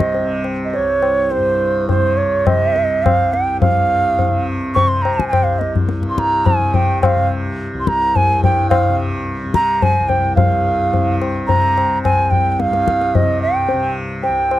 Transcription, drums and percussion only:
0.00 tabla ke medium
0.14 tabla tin medium
0.44 tabla na medium
0.74 tabla tin medium
1.03 tabla na medium
1.32 tabla tin medium
1.89 tabla tin medium
1.89 tabla ge medium
2.47 tabla na medium
2.47 tabla ge medium
2.76 tabla te medium
3.06 tabla na medium
3.06 tabla ge medium
3.34 tabla te medium
3.62 tabla tin loud
3.62 tabla ge medium
4.19 tabla tin medium
4.19 tabla ge medium
4.76 tabla tin medium
4.76 tabla ge medium
5.05 tabla na medium
5.19 tabla ke medium
5.33 tabla na medium
5.33 tabla ge medium
5.61 tabla te medium
5.76 tabla ge medium
5.89 tabla te medium
6.03 tabla te medium
6.18 tabla ke medium
6.46 tabla tin medium
6.46 tabla ge medium
6.74 tabla tin medium
6.74 tabla ge medium
7.03 tabla na medium
7.03 tabla ge medium
7.87 tabla ke medium
8.16 tabla tin medium
8.16 tabla ge medium
8.44 tabla tin medium
8.44 tabla ge medium
8.71 tabla na loud
8.71 tabla ge medium
9.54 tabla ke medium
9.82 tabla tin medium
9.82 tabla ge medium
10.09 tabla tin medium
10.09 tabla ge medium
10.37 tabla tin loud
10.37 tabla ge medium
10.94 tabla tin medium
10.94 tabla ge medium
11.22 tabla na medium
11.49 tabla tin medium
11.49 tabla ge medium
11.78 tabla na medium
12.05 tabla na medium
12.05 tabla ge medium
12.32 tabla ge soft
12.60 tabla te medium
12.73 tabla te medium
12.88 tabla ke medium
13.01 tabla te medium
13.15 tabla tin medium
13.15 tabla ge medium
13.69 tabla tin medium
14.24 tabla tin medium
14.51 tabla na medium

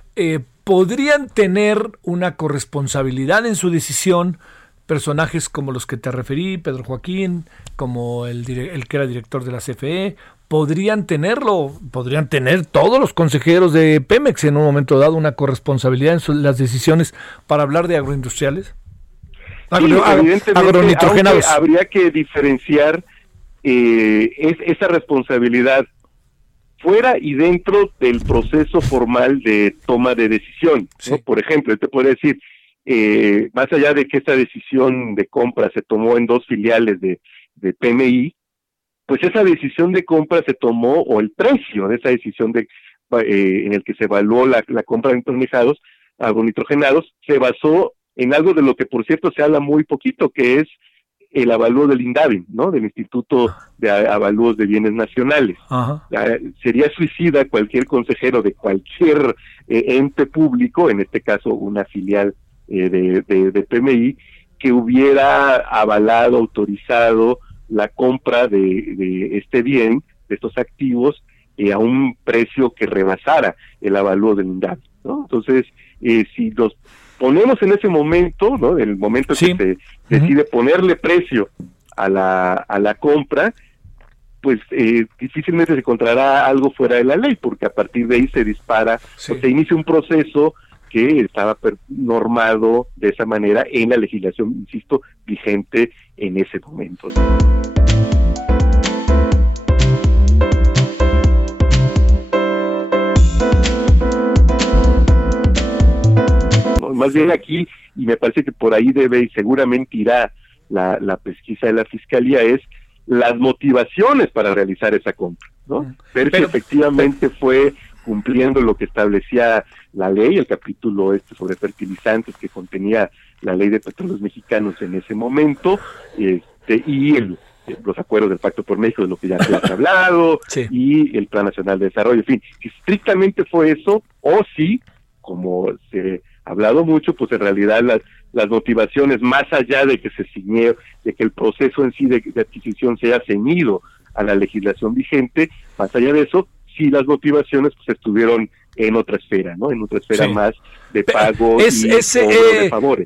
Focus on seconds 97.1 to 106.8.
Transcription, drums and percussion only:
97.16 closed hi-hat medium
97.40 kick loud
97.40 closed hi-hat medium
97.64 closed hi-hat medium
97.76 kick medium
97.88 snare medium
97.88 clap loud
97.88 closed hi-hat medium
98.12 kick medium
98.12 closed hi-hat medium
98.36 closed hi-hat medium
98.60 kick medium
98.60 closed hi-hat medium
98.73 closed hi-hat soft
98.84 snare medium
98.84 clap loud
98.84 closed hi-hat medium
99.08 closed hi-hat medium
99.32 kick loud
99.32 closed hi-hat medium
99.56 closed hi-hat medium
99.68 kick medium
99.80 snare medium
99.80 clap loud
99.80 closed hi-hat medium
100.04 kick medium
100.04 closed hi-hat medium
100.28 closed hi-hat loud
100.52 kick loud
100.52 closed hi-hat medium
100.65 closed hi-hat soft
100.76 snare medium
100.76 clap loud
100.76 closed hi-hat medium
101.00 closed hi-hat medium
101.24 kick loud
101.24 closed hi-hat medium
101.48 closed hi-hat medium
101.60 kick loud
101.72 snare medium
101.72 clap loud
101.72 closed hi-hat medium
101.96 kick loud
101.96 closed hi-hat medium
102.09 closed hi-hat medium
103.16 kick loud
103.16 closed hi-hat medium
103.16 crash loud
103.40 closed hi-hat medium
103.52 kick loud
103.64 snare medium
103.64 clap loud
103.64 closed hi-hat medium
103.88 kick loud
103.88 closed hi-hat medium
104.12 closed hi-hat medium
104.36 kick loud
104.36 closed hi-hat medium
104.49 closed hi-hat medium
104.60 snare medium
104.60 clap loud
104.60 closed hi-hat medium
104.84 closed hi-hat medium
105.08 kick loud
105.08 closed hi-hat medium
105.32 closed hi-hat medium
105.44 kick medium
105.56 snare medium
105.56 clap loud
105.56 closed hi-hat medium
105.80 kick loud
105.80 closed hi-hat medium
106.04 closed hi-hat medium
106.28 kick loud
106.28 closed hi-hat medium
106.41 closed hi-hat soft
106.52 snare medium
106.52 clap loud
106.52 closed hi-hat loud

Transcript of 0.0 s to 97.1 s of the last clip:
eh, ¿podrían tener una corresponsabilidad en su decisión personajes como los que te referí, Pedro Joaquín, como el, el que era director de la CFE, podrían tenerlo, podrían tener todos los consejeros de Pemex en un momento dado una corresponsabilidad en su- las decisiones para hablar de agroindustriales. Agro- Sí, agronitrogenados. habría que diferenciar eh, es- esa responsabilidad fuera y dentro del proceso formal de toma de decisión. ¿no? Por ejemplo, te puedo decir, eh, más allá de que esta decisión de compra se tomó en dos filiales de, de PMI, pues esa decisión de compra se tomó, o el precio de esa decisión de, eh, en el que se evaluó la, la compra de nitrogenados, se basó en algo de lo que, por cierto, se habla muy poquito, que es el avalúo del INDAVI, ¿no? Del Instituto de Avalúos de Bienes Nacionales. Sería suicida cualquier consejero de cualquier eh, ente público, en este caso una filial eh, de, de- de PMI, que hubiera avalado, autorizado la compra de, de este bien, de estos activos, eh, a un precio que rebasara el avalúo del INDAVI, ¿no? Entonces, eh, si los ponemos en ese momento, ¿no? En el momento Sí. que se decide ponerle precio a la, a la compra, pues eh, difícilmente se encontrará algo fuera de la ley, porque a partir de ahí se dispara, o se inicia un proceso que estaba normado de esa manera en la legislación, insisto, vigente en ese momento.